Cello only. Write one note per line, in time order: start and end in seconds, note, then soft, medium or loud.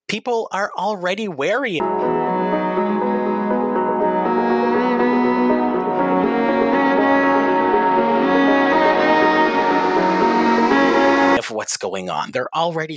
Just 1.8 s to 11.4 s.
2.01 2.29 E3 medium
2.27 2.79 F#3 medium
2.78 3.02 G#3 medium
3.02 3.73 G#3 medium
4.01 4.27 F#3 medium
4.26 4.75 A#3 medium
4.74 4.98 B3 loud
4.99 5.70 B3 medium
5.98 6.25 F#3 medium
6.23 6.76 A#3 loud
6.74 6.98 C#4 loud
6.99 7.69 C#4 medium
7.98 8.25 A#3 medium
8.23 8.74 C#4 loud
8.72 8.97 D#4 loud
8.98 9.68 D#4 medium
9.95 10.22 F#3 medium
10.21 10.70 A#3 loud
10.71 10.94 C#4 loud
10.97 11.37 C#4 loud